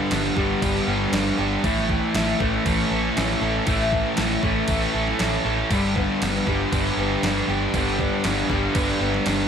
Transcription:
Already playing: distorted electric guitar G2 D3 G3 B3 D4, overdriven electric guitar G2 D3 D4 G4, twelve-string acoustic guitar D4 G4
0.11 fingered electric bass G1, distorted electric guitar G3, twelve-string acoustic guitar B3, overdriven electric guitar B3, snare, crash
0.36 fingered electric bass G1, distorted electric guitar G2 D3 G3 D4, overdriven electric guitar G3, twelve-string acoustic guitar G4, kick
0.61 fingered electric bass G1, overdriven electric guitar B3, twelve-string acoustic guitar D4, distorted electric guitar B4, kick, crash
0.87 fingered electric bass G1, twelve-string acoustic guitar B3, distorted electric guitar B3, overdriven electric guitar G4
1.12 fingered electric bass G1, twelve-string acoustic guitar D4, distorted electric guitar D4, overdriven electric guitar D4, snare, crash
1.38 fingered electric bass G1, distorted electric guitar B3, twelve-string acoustic guitar G4, overdriven electric guitar G4
1.63 fingered electric bass A1, distorted electric guitar A2 E3 A3, overdriven electric guitar A2, twelve-string acoustic guitar E3, kick, crash
1.78 snare
1.89 twelve-string acoustic guitar E3, overdriven electric guitar E3, distorted electric guitar A3, kick
2.15 fingered electric bass A1, distorted electric guitar A3, overdriven electric guitar A3, twelve-string acoustic guitar A3, snare, crash
2.39 fingered electric bass A1, distorted electric guitar A2 E3 A3 C#4, overdriven electric guitar E3, twelve-string acoustic guitar A4, kick
2.65 fingered electric bass A1, overdriven electric guitar A3, twelve-string acoustic guitar C#4, distorted electric guitar A4, kick, crash
2.90 fingered electric bass A1, twelve-string acoustic guitar E3, distorted electric guitar E4, overdriven electric guitar A4
3.17 fingered electric bass A1, overdriven electric guitar C#4, distorted electric guitar C#4, twelve-string acoustic guitar C#4, snare, crash
3.41 fingered electric bass A1, distorted electric guitar E4, overdriven electric guitar A4, twelve-string acoustic guitar A4
3.66 fingered electric bass A1, distorted electric guitar A2 E3 A3, overdriven electric guitar A2, twelve-string acoustic guitar E3, kick, crash
3.92 overdriven electric guitar E3, twelve-string acoustic guitar E3, distorted electric guitar A3, kick
4.16 fingered electric bass A1, distorted electric guitar A3, overdriven electric guitar A3, twelve-string acoustic guitar A3, snare, crash
4.42 fingered electric bass A1, overdriven electric guitar E3, distorted electric guitar E3 A3 C#4, twelve-string acoustic guitar A4, kick
4.46 distorted electric guitar A2
4.68 fingered electric bass A1, overdriven electric guitar A3, twelve-string acoustic guitar C#4, distorted electric guitar A4, kick, crash
4.93 fingered electric bass A1, twelve-string acoustic guitar E3, distorted electric guitar E4, overdriven electric guitar A4
5.08 snare
5.19 fingered electric bass A1, overdriven electric guitar C#4, distorted electric guitar C#4, twelve-string acoustic guitar C#4, snare, crash
5.45 fingered electric bass A1, distorted electric guitar E4, overdriven electric guitar A4, twelve-string acoustic guitar A4
5.70 fingered electric bass G1, distorted electric guitar G2 D3 G3, overdriven electric guitar G2, twelve-string acoustic guitar B3, kick, crash
5.96 overdriven electric guitar D3, twelve-string acoustic guitar B3, distorted electric guitar D4, kick
6.21 fingered electric bass G1, distorted electric guitar G3, overdriven electric guitar B3, twelve-string acoustic guitar B3, snare, crash
6.46 fingered electric bass G1, distorted electric guitar G2 D3 G3 D4, overdriven electric guitar G3, twelve-string acoustic guitar G4, kick
6.72 fingered electric bass G1, overdriven electric guitar B3, twelve-string acoustic guitar D4, distorted electric guitar B4, kick, crash
6.97 fingered electric bass G1, distorted electric guitar B3, twelve-string acoustic guitar B3, overdriven electric guitar G4
7.22 fingered electric bass G1, distorted electric guitar D4, overdriven electric guitar D4, twelve-string acoustic guitar D4, snare, crash
7.48 fingered electric bass G1, distorted electric guitar B3, overdriven electric guitar G4, twelve-string acoustic guitar G4
7.74 fingered electric bass G1, distorted electric guitar G2 D3 G3, overdriven electric guitar G2, twelve-string acoustic guitar B3, kick, crash
7.98 overdriven electric guitar D3, twelve-string acoustic guitar B3, distorted electric guitar D4, kick
8.24 fingered electric bass G1, distorted electric guitar G3, overdriven electric guitar B3, twelve-string acoustic guitar B3, snare, crash
8.49 fingered electric bass G1, distorted electric guitar G2 D3 G3 D4, overdriven electric guitar G3, twelve-string acoustic guitar G4, kick
8.75 fingered electric bass G1, overdriven electric guitar B3, twelve-string acoustic guitar D4, distorted electric guitar B4, kick, crash
8.99 fingered electric bass G1, distorted electric guitar B3, twelve-string acoustic guitar B3, overdriven electric guitar G4
9.14 snare
9.24 fingered electric bass G1, overdriven electric guitar D4, distorted electric guitar D4, twelve-string acoustic guitar D4, snare, crash

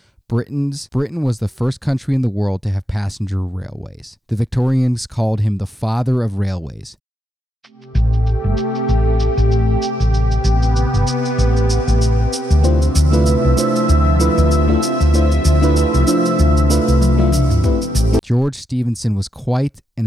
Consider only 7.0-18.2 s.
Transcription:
7.63 analog synth pad C3 A3 G4, shaker
7.82 shaker
7.95 fretless electric bass A1, shaker
8.13 shaker
8.26 shaker
8.44 fretless electric bass G1
8.57 shaker
8.75 shaker
8.88 fretless electric bass A1, shaker
9.20 shaker
9.37 fretless electric bass A1, shaker
9.52 shaker
9.82 shaker
10.00 fretless electric bass A1, shaker
10.14 analog synth pad B3, shaker
10.31 shaker
10.44 fretless electric bass A1, shaker
10.63 shaker
10.76 shaker
10.93 fretless electric bass G1, shaker
11.07 shaker
11.25 shaker
11.38 fretless electric bass A1, shaker
11.57 shaker
11.70 shaker
11.87 fretless electric bass A1, shaker
12.02 shaker
12.33 shaker
12.50 fretless electric bass D2, shaker
12.62 analog synth pad F3 E5, fm electric piano A3 D4 E4 F4 C5, shaker
12.82 shaker
12.95 fretless electric bass D2, shaker
13.11 fm electric piano A3 D4 E4 F4 B4, shaker
13.26 shaker
13.44 fretless electric bass C2
13.57 fm electric piano A3 D4 E4 F4 C5, shaker
13.76 shaker
13.89 fretless electric bass D2, shaker
14.19 fm electric piano A3 D4 E4 F4 B4, shaker
14.37 fretless electric bass D2, shaker
14.51 shaker
14.68 fm electric piano A3 D4 E4 F4 E5
14.83 shaker
15.00 fretless electric bass D2, shaker
15.13 fm electric piano A3 D4 E4 F4 C5, shaker
15.32 shaker
15.45 fretless electric bass D2, shaker
15.61 fm electric piano A3 D4 E4 F4 B4, shaker
15.77 shaker
15.94 fretless electric bass C2, shaker
16.07 fm electric piano A3 D4 E4 F4 C5, shaker
16.25 shaker
16.39 fretless electric bass D2, shaker
16.57 shaker
16.69 fm electric piano A3 D4 E4 F4 B4, shaker
16.88 fretless electric bass C2, shaker
17.02 high tom, shaker
17.17 fm electric piano A3 D4 E4 F4 E5, high tom
17.32 mid tom, shaker
17.50 fretless electric bass D2, mid tom, shaker
17.63 analog synth pad C3 A3 G4, fm electric piano A3 C4 E4 G4 B4, kick, shaker
17.82 shaker
17.95 fretless electric bass A1, shaker
18.13 fm electric piano A3 C4 E4 G4 A4, shaker

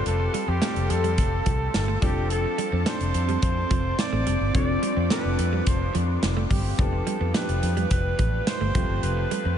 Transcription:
Already playing: grand piano G3 C4 F4 A4, analog synth pad A4 F5 G5 C6
0.06 fingered electric bass F1, flugelhorn A4, closed hi-hat
0.20 muted clean electric guitar stroke
0.34 clean electric guitar G3, closed hi-hat
0.48 fingered electric bass F2, clean electric guitar C4, flugelhorn G4
0.61 grand piano G3 C4 F4 A4, clean electric guitar A3, snare, closed hi-hat
0.76 fingered electric bass F1, closed hi-hat
0.90 fingered electric bass F2, flugelhorn A4, muted clean electric guitar stroke, closed hi-hat
1.04 clean electric guitar G3, closed hi-hat
1.18 fingered electric bass F1, kick, closed hi-hat
1.46 fingered electric bass C2, clean electric guitar F3, kick, closed hi-hat
1.74 fingered electric bass G1, muted clean electric guitar stroke, snare, closed hi-hat
1.88 clean electric guitar A3
2.02 fingered electric bass F1, grand piano F3 C4 D4 A4, clean electric guitar G3, analog synth pad C4 F5 A5 D6, flugelhorn G4, kick, closed hi-hat
2.30 flugelhorn A4, closed hi-hat
2.44 muted clean electric guitar stroke
2.58 clean electric guitar G3, closed hi-hat
2.72 fingered electric bass F2, clean electric guitar C4
2.86 grand piano F3 C4 D4 A4, clean electric guitar A3, flugelhorn C5, snare, closed hi-hat
3.01 fingered electric bass F1, closed hi-hat
3.14 fingered electric bass F2, muted clean electric guitar stroke, closed hi-hat
3.29 clean electric guitar G3, closed hi-hat
3.42 fingered electric bass F2, flugelhorn C5, kick, closed hi-hat
3.71 fingered electric bass F1, clean electric guitar F3, kick, closed hi-hat
3.99 flugelhorn D5, muted clean electric guitar stroke, snare, closed hi-hat
4.13 fingered electric bass A1, clean electric guitar A3
4.27 fingered electric bass F1, clean electric guitar G3, analog synth pad B5, closed hi-hat
4.41 fingered electric bass G1
4.54 fingered electric bass F1, grand piano F3 C4 D4 A4, flugelhorn D5, kick, closed hi-hat
4.69 muted clean electric guitar stroke
4.83 clean electric guitar G3, closed hi-hat
4.97 fingered electric bass F2, clean electric guitar C4
5.10 grand piano F3 C4 D4 A4, clean electric guitar A3, flugelhorn B4, snare, closed hi-hat
5.25 fingered electric bass F1
5.39 fingered electric bass F2, muted clean electric guitar stroke, closed hi-hat
5.53 clean electric guitar G3
5.67 fingered electric bass F1, flugelhorn C5, kick, closed hi-hat
5.95 fingered electric bass F2, clean electric guitar F3, closed hi-hat
6.23 fingered electric bass F1, muted clean electric guitar stroke, snare, closed hi-hat
6.37 clean electric guitar A3
6.51 fingered electric bass G1, clean electric guitar G3, flugelhorn G4, kick, open hi-hat
6.78 fingered electric bass F1, grand piano F3 B3 D4 G4, flugelhorn A4, analog synth pad B4 G5, kick, closed hi-hat
6.93 muted clean electric guitar stroke
7.07 clean electric guitar G3, closed hi-hat
7.21 fingered electric bass F2, clean electric guitar B3
7.34 grand piano F3 B3 D4 G4, clean electric guitar A3, flugelhorn B4, snare, closed hi-hat
7.49 fingered electric bass F1, closed hi-hat
7.63 fingered electric bass F2, muted clean electric guitar stroke, closed hi-hat
7.77 clean electric guitar G3, closed hi-hat
7.91 fingered electric bass F1, flugelhorn B4, kick, closed hi-hat
8.19 fingered electric bass A1, clean electric guitar F3, kick, closed hi-hat
8.47 flugelhorn C5, muted clean electric guitar stroke, snare, closed hi-hat
8.61 fingered electric bass G1, clean electric guitar A3
8.74 fingered electric bass F1, grand piano F3 A3 C4 G4, clean electric guitar G3, analog synth pad A4 A5, kick, closed hi-hat
8.89 fingered electric bass G1
9.03 fingered electric bass F1, flugelhorn B4, closed hi-hat
9.17 muted clean electric guitar stroke
9.31 clean electric guitar G3, closed hi-hat
9.45 fingered electric bass F2, clean electric guitar C4

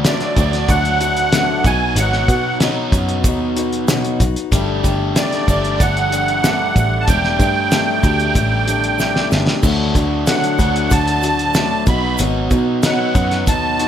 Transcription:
Already playing: overdriven electric guitar D3 F#3 A3 D4 F#4
0.04 steel-string acoustic guitar D3 F#3 A3 D4 F#4, accordion D5, snare, closed hi-hat, shaker
0.20 snare, closed hi-hat
0.36 picked electric bass D2, overdriven electric guitar D3 F#3 A3 D4 F#4, kick, closed hi-hat, shaker
0.53 snare, closed hi-hat
0.68 picked electric bass D2, steel-string acoustic guitar F#3 A3 D4, accordion F#5, kick, closed hi-hat, shaker
0.73 steel-string acoustic guitar F#4
0.85 closed hi-hat
1.01 steel-string acoustic guitar A3 D4 F#4, closed hi-hat, shaker
1.17 closed hi-hat
1.32 steel-string acoustic guitar D3 F#3 A3 D4 F#4, snare, closed hi-hat, shaker
1.63 picked electric bass B1, overdriven electric guitar B2 F#3, steel-string acoustic guitar B3 D#4 F#4, accordion G#5, kick, closed hi-hat, shaker
1.96 picked electric bass G#1, steel-string acoustic guitar B2 F#3 B3 D#4 F#4, accordion F#5, closed hi-hat, shaker
2.13 snare
2.28 picked electric bass B2, steel-string acoustic guitar B3 D#4 F#4, kick, closed hi-hat, shaker
2.60 steel-string acoustic guitar B2 F#3 B3 D#4 F#4, snare, closed hi-hat, shaker
2.92 picked electric bass F#2, kick, closed hi-hat, shaker
3.09 closed hi-hat
3.24 picked electric bass D#2, steel-string acoustic guitar F#3 B3 D#4 F#4, kick, closed hi-hat, shaker
3.56 steel-string acoustic guitar B3 D#4 F#4, closed hi-hat, shaker
3.73 closed hi-hat
3.88 steel-string acoustic guitar B2 F#3 B3 D#4 F#4, snare, closed hi-hat, shaker
4.04 closed hi-hat
4.20 picked electric bass B1, steel-string acoustic guitar B3 D#4 F#4, kick, closed hi-hat, shaker
4.36 closed hi-hat
4.52 picked electric bass G1, steel-string acoustic guitar G3 A3 D4 G4, kick, closed hi-hat, shaker
4.83 picked electric bass G1, steel-string acoustic guitar A3 D4 G4, kick, closed hi-hat, shaker
5.15 steel-string acoustic guitar G3 A3 D4 G4, accordion D5, snare, closed hi-hat, shaker
5.32 snare, closed hi-hat
5.48 picked electric bass G1, overdriven electric guitar G3 A3 D4 G4, kick, closed hi-hat, shaker
5.64 closed hi-hat
5.78 picked electric bass G1, steel-string acoustic guitar G3 A3 D4 G4, accordion F#5, kick, closed hi-hat, shaker
5.97 closed hi-hat
6.10 steel-string acoustic guitar A3 D4 G4, closed hi-hat, shaker
6.28 closed hi-hat
6.43 steel-string acoustic guitar G3 A3 D4 G4, snare, closed hi-hat, shaker
6.74 picked electric bass A1, steel-string acoustic guitar A3 D4 G4, kick, closed hi-hat, shaker
7.01 accordion A5
7.07 picked electric bass E1, steel-string acoustic guitar G3 A3 D4 G4, accordion G5, kick, closed hi-hat, shaker
7.24 snare
7.39 picked electric bass G2, steel-string acoustic guitar A3 D4 G4, accordion G5, kick, closed hi-hat, shaker
7.71 steel-string acoustic guitar G3 A3 D4 G4, snare, closed hi-hat, shaker
8.03 picked electric bass D2, overdriven electric guitar G3 A3 D4 G4, kick, closed hi-hat, shaker
8.20 closed hi-hat
8.34 picked electric bass A1, steel-string acoustic guitar G3 A3 D4 G4, kick, closed hi-hat, shaker
8.67 steel-string acoustic guitar A3 D4 G4, closed hi-hat, shaker
8.84 closed hi-hat
8.98 steel-string acoustic guitar G3 A3 D4 G4, snare, shaker
9.16 snare
9.31 picked electric bass G1, steel-string acoustic guitar A3 D4 G4, snare, shaker
9.47 snare
9.62 picked electric bass D2, steel-string acoustic guitar D3 F#3 A3 D4 F#4, kick, crash, shaker
9.94 picked electric bass D2, steel-string acoustic guitar A3 D4 F#4, kick, closed hi-hat, shaker
10.27 steel-string acoustic guitar D3 F#3 A3 D4 F#4, accordion F#5, snare, closed hi-hat, shaker
10.44 closed hi-hat
10.59 picked electric bass D2, overdriven electric guitar D3 F#3 A3 D4 F#4, kick, closed hi-hat, shaker
10.76 closed hi-hat
10.91 picked electric bass D2, steel-string acoustic guitar F#3 A3 D4 F#4, accordion A5, kick, closed hi-hat, shaker
11.08 closed hi-hat
11.22 steel-string acoustic guitar A3 D4 F#4, closed hi-hat, shaker
11.39 closed hi-hat
11.54 steel-string acoustic guitar D3 F#3 A3 D4 F#4, snare, closed hi-hat, shaker
11.87 picked electric bass B1, overdriven electric guitar B2 F#3, steel-string acoustic guitar B3 D#4 F#4, accordion B5, kick, closed hi-hat, shaker
12.18 picked electric bass G#1, steel-string acoustic guitar B2 F#3 B3 D#4 F#4, closed hi-hat, shaker
12.50 picked electric bass B2, steel-string acoustic guitar B3 D#4 F#4, kick, closed hi-hat, shaker
12.83 steel-string acoustic guitar B2 F#3 B3 D#4 F#4, accordion F#5, snare, closed hi-hat, shaker
13.15 picked electric bass F#2, kick, closed hi-hat, shaker
13.31 snare, closed hi-hat
13.47 picked electric bass D#2, steel-string acoustic guitar F#3 B3 D#4 F#4, accordion A5, kick, closed hi-hat, shaker
13.79 steel-string acoustic guitar B3 D#4 F#4, closed hi-hat

